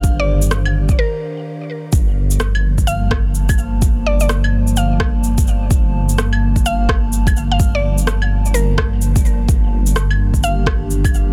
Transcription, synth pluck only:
X:1
M:4/4
L:1/16
Q:"Swing 16ths" 1/4=127
K:Gm
V:1 name="Synth pluck"
f d2 z4 z B6 z2 | z8 f2 z6 | z2 d d z4 f4 z4 | z8 f2 z4 z f- |
f d2 z4 z B6 z2 | z8 f2 z6 |]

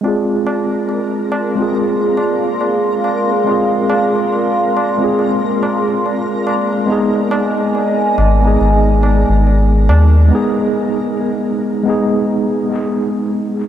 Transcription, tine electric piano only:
X:1
M:4/4
L:1/16
Q:"Swing 16ths" 1/4=70
K:Fm
V:1 name="Tine electric piano"
[A,CFA]6- [A,CFA] [A,CFA]8- [A,CFA] | [A,CFA]6- [A,CFA] [A,CFA]8- [A,CFA] | [A,_CEA]6- [A,CEA] [A,CEA]8- [A,CEA] | [A,_CEA]6- [A,CEA] [A,CEA]8- [A,CEA] |]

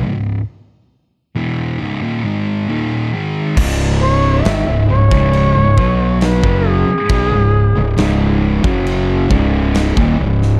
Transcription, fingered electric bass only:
X:1
M:4/4
L:1/16
Q:1/4=68
K:C#m
V:1 name="Fingered electric bass" clef=bass
z16 | C,,,4 G,,, C,,, C,,, C,,,2 C,,, B,,,3 F,,,2 z | B,,, C,,,2 C,,, C,,,3 F,,,3 C,,,3 D,,, C,,,2 |]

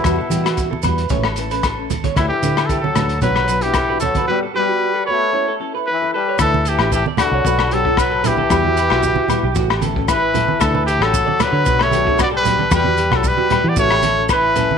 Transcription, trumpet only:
X:1
M:4/4
L:1/16
Q:"Swing 16ths" 1/4=114
K:D
V:1 name="Trumpet"
E6 z8 z2 | E G3 A A3 B3 G3 A2 | B2 B4 c4 z2 B2 B2 | A2 G2 G2 F4 A2 B2 G2- |
G8- G2 z2 B4 | A2 G A3 B3 c3 d B3 | B3 A B3 d c4 B4 |]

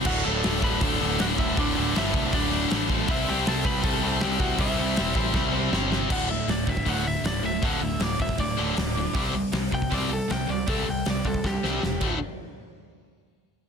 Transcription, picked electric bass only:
X:1
M:4/4
L:1/8
Q:1/4=158
K:Dmix
V:1 name="Picked electric bass" clef=bass
D,,, D,,, D,,, D,,, D,,, D,,, D,,, D,,, | D,,, D,,, G,,, C,, D,,,2 A,,,2 | C,, C,, C,, C,, C,, C,, C,, C,, | C,, C,, E,,, A,,, C,,2 G,,,2 |
z2 D,,, D,,, D,,,2 D,,, D,,, | D,,, D,,, D,,, D,,, D,,, D,,, D,,,2 | C,,2 C,, C,, C,,2 C,, C,, | C,, C,, C,, C,, C,, C,, E,,, D,,, |
z8 |]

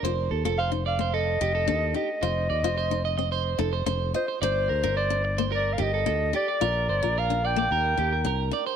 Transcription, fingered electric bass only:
X:1
M:4/4
L:1/16
Q:1/4=109
K:Fmix
V:1 name="Fingered electric bass" clef=bass
F,,,2 E,, F,,,6- F,,, F,,,2 E,,2 z2 | F,,,2 E,, F,,,6- F,,, F,,,2 F,,,2 z2 | G,,,2 D,, G,,,6- G,,, G,,,2 D,,2 z2 | B,,,2 G,,, B,,,4- B,,, E,,2 E,,2 C,,2 z2 |]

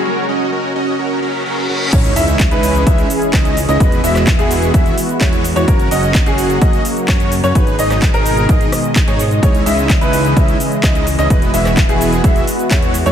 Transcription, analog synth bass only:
X:1
M:4/4
L:1/16
Q:1/4=128
K:C#dor
V:1 name="Analog synth bass" clef=bass
z16 | C,,2 C,,3 C,,3 C,,2 z2 C,,3 C,, | E,,,2 E,,,3 E,,,3 E,,,2 z2 E,,3 E,, | F,,,2 F,,,3 F,,,3 F,,,2 z2 F,,3 F,, |
G,,,2 G,,,3 G,,,3 G,,,2 z3 G,,3 | C,,2 C,,3 C,,3 C,,2 z2 C,,3 C,, | E,,,2 E,,,3 E,,,3 E,,,2 z2 E,,3 E,, |]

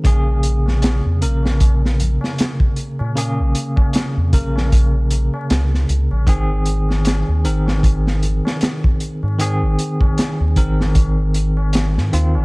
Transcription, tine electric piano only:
X:1
M:4/4
L:1/16
Q:"Swing 16ths" 1/4=77
K:Abmix
V:1 name="Tine electric piano"
[D,B,A]6 [D,B,B] z8 z | [D,B,A]6 [D,B,B] z8 z | [E,CA]6 [E,CB] z8 z | [E,CA]6 [E,CB] z6 z [E,CF]2 |]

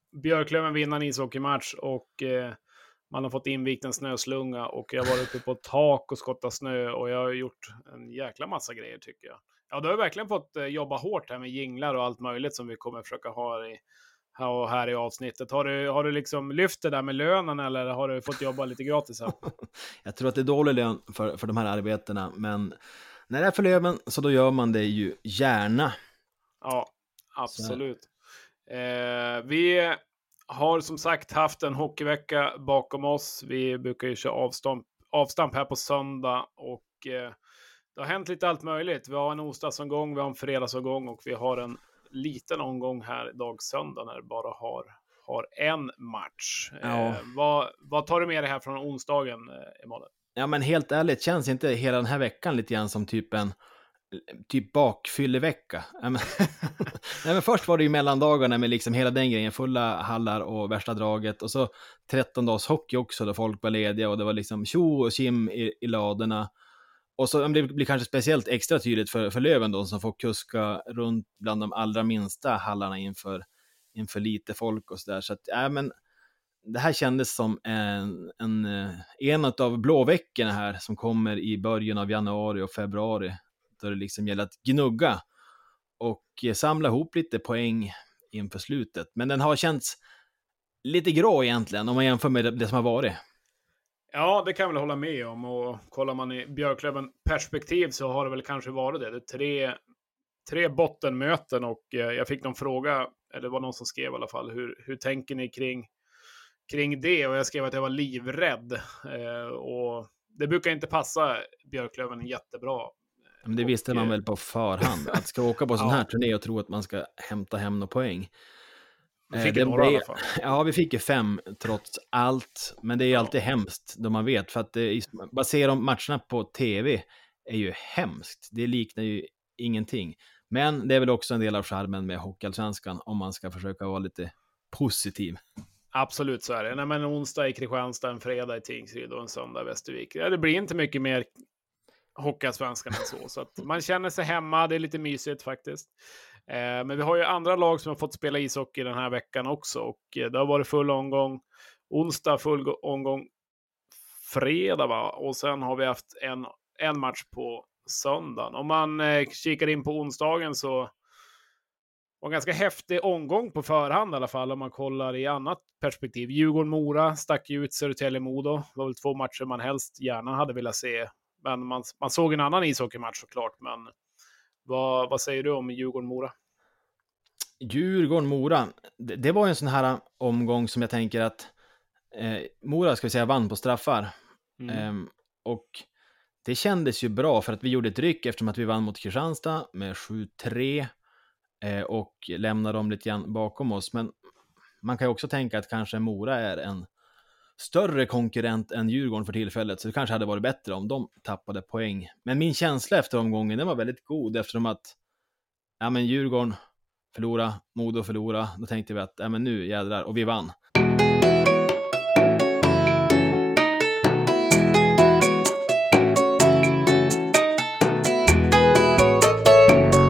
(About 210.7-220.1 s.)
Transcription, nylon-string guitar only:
X:1
M:4/4
L:1/8
Q:1/4=128
K:E
V:1 name="Nylon-string guitar"
[E,,B,,E,G,B,F]2 [E,,B,,E,G,B,F] [E,G,B,F] z2 [A,,E,A,CF] [A,CF] | [F,,C,E,A,CF]2 [F,,C,E,A,CF] [E,A,CF] z2 [B,,D,A,B,F] [A,B,F] | [E,,B,,E,G,B,F]2 [E,,B,,E,G,B,F] [E,G,B,F] z2 [A,,E,A,CF] [A,CF] | [F,,C,E,A,CF]2 [F,,C,E,A,CF] [E,A,CF] z2 [B,,D,A,B,F] [A,B,F] |
[B,,E,G,B,F]2 [B,,E,G,B,F] [G,B,F] z2 [E,A,CF] [A,CF] |]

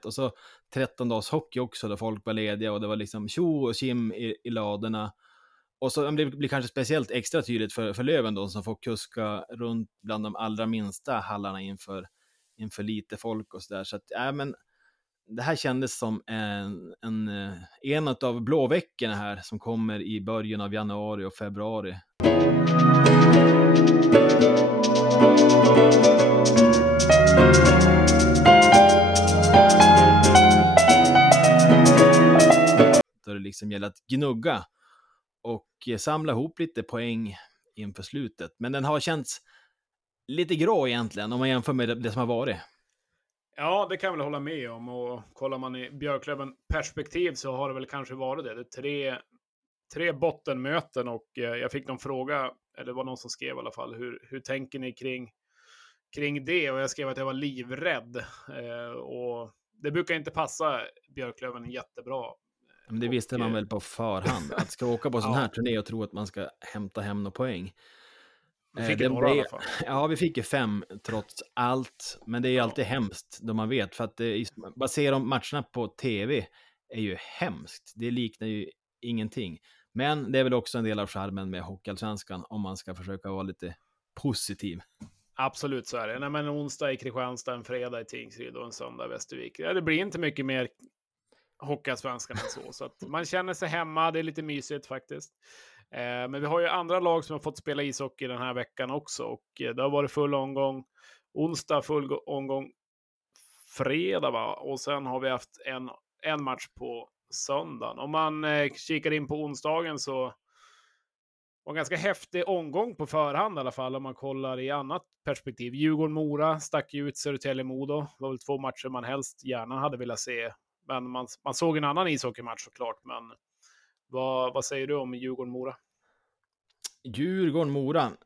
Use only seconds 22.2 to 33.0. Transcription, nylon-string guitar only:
X:1
M:4/4
L:1/16
Q:"Swing 16ths" 1/4=111
K:Db
V:1 name="Nylon-string guitar"
[_CE_FAd]2 z4 [CEFAe]2 [CEFAd]6 [=B,=D^F=A^c]2 | [=B,=D^F=A=d]2 z4 [B,DFAd]3 [B,DFA^c] [B,DFA_f]2 [B,D^FAd] [B,DFAc]3 | [B,EFGd]2 z4 [B,EFGe]2 [B,EFGd]6 [A,EF=Gc]2 | [A,EF=G=d]2 z4 [A,EFGd]3 [A,EFGc] z [A,EFGc]3 z2 |
[_CE_FAd]2 z4 [CEFAe]2 [CEFAd]6 [=B,=D^F=A^c]2 |]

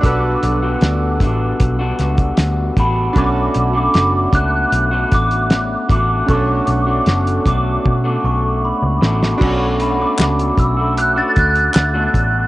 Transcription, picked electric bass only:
X:1
M:4/4
L:1/16
Q:1/4=77
K:Bm
V:1 name="Picked electric bass" clef=bass
B,,,2 B,,,2 D,,2 A,,,2 B,,,2 C,,2 D,,2 A,,,2 | B,,,2 B,,,2 F,,,2 C,,2 B,,,2 A,,,4 A,,,2 | B,,,2 B,,,2 F,,,2 B,,,2 B,,2 B,,,3 C,, A,,,2 | B,,,4 C,,2 B,,,4 D,,2 D,,2 A,,,2 |]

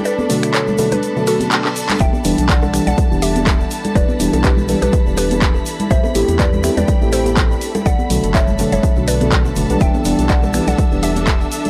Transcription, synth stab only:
X:1
M:4/4
L:1/16
Q:"Swing 16ths" 1/4=123
K:Em
V:1 name="Synth stab" clef=bass
z2 [B,,D,F,A,]4 [B,,D,F,A,] z2 [B,,D,F,A,]6- [B,,D,F,A,] | z2 [E,G,B,D]4 [E,G,B,D] z2 [E,G,B,D]6- [E,G,B,D]- | [E,G,B,D]2 [E,G,B,D]4 [E,G,B,D] z2 [E,G,B,D]6- [E,G,B,D] | z2 [A,CEG]4 [A,CEG] z2 [A,CEG]6- [A,CEG] |
z2 [B,,D,F,A,]4 [B,,D,F,A,] z2 [B,,D,F,A,]2 [B,,D,F,A,]3 [B,,D,F,A,] [E,G,B,D]- | [E,G,B,D]2 [E,G,B,D]4 [E,G,B,D] z2 [E,G,B,D]6- [E,G,B,D] |]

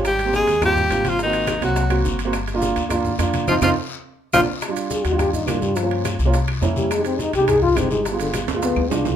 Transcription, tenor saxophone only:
X:1
M:4/4
L:1/8
Q:1/4=210
K:Gphr
V:1 name="Tenor saxophone"
G2 A2 G3 F | E3 _G3 z2 | z8 | F F z4 F z |
z8 | z8 | z8 | z8 |]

